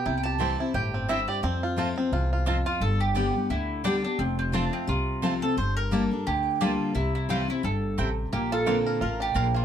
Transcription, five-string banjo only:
X:1
M:4/4
L:1/8
Q:"Swing" 1/4=174
K:F
V:1 name="Five-string banjo"
E G C E G C E G | C F F C F F F F | z8 | z8 |
z8 | z8 | B, F B, B F D B B, |]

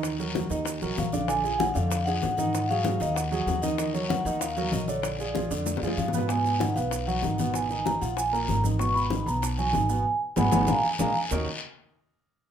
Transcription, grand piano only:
X:1
M:4/4
L:1/8
Q:1/4=192
K:Ebm
V:1 name="Grand piano"
[E,Ee] [G,GB] [G,GB] [E,Ee]2 [G,GB]2 [=D,=D=d] | [=D,=D=d] [F,FA]2 [D,Dd]2 [F,DA]2 [E,Ee]- | [E,Ee] [G,GA] [G,GA] [E,Ee]2 [G,GA]2 [E,Ee] | [E,Ee] [G,GB]2 [E,Ee]2 [G,GB]2 [=D,=D=d]- |
[=D,=D=d] [F,FA] [F,FA] [D,Dd]2 [F,FA]2 [C,Cc] | [C,C]2 [E,E] [Cc]2 [^F,^F] [^D,^D] [=B,,=B,]- | [=B,,=B,] [E,E]2 [F,F]2 [_B,,_B,]2 [E,E] | [C,C]2 [E,E] [Cc]2 [^F,^F] [^D,^D] [=B,,=B,] |
z2 [G,A,C] [G,A,C] [A,B,=D] z [A,B,D] z | [E,B,DEGB] z6 z |]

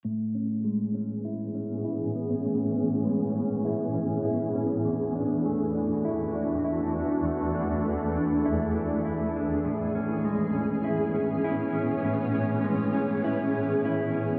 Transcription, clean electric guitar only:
X:1
M:4/4
L:1/16
Q:1/4=100
K:A
V:1 name="Clean electric guitar"
A,,2 C2 G,2 C2 E2 C2 E2 B, C | A,,2 C2 G,2 C2 E2 C2 E2 C2 | E,,2 D2 A,2 D2 E2 D2 E2 D2 | E,,2 D2 A,2 D2 E2 D2 E2 D2 |
A,,2 C2 G,2 C2 E2 C2 E2 C2 | A,,2 C2 G,2 C2 E2 C2 E2 C2 |]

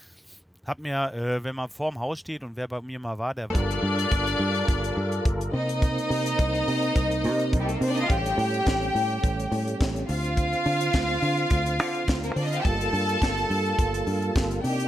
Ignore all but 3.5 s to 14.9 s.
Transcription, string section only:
X:1
M:4/4
L:1/16
Q:1/4=106
K:Gm
V:1 name="String section"
[Dd]12 z2 [Ee]2- | [Ee]12 z/2 [G,G]/2 [A,A]/2 [B,B]/2 [Cc]/2 [Dd]/2 [Ee]/2 [Ff]/2 | [Gg]12 z2 [Ff]2- | [Ff]12- [Ff]/2 z/2 [B,B]/2 [Cc]/2 [Dd]/2 [Ee]/2 [Ff]/2 [Gg]/2 |
[Aa]12 z2 [Gg]2 |]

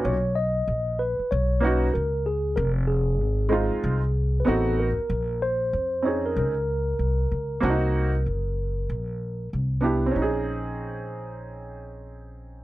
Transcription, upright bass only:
X:1
M:4/4
L:1/16
Q:"Swing 16ths" 1/4=95
K:Bbm
V:1 name="Upright bass" clef=bass
=B,,,4 ^A,,,3 z B,,,4 ^C,,4 | F,,,4 A,,,3 z C,,4 =A,,,3 z | B,,,4 F,,4 D,,4 C,,2 D,,2 | C,,4 G,,,4 B,,,4 C,,4 |
B,,,16 |]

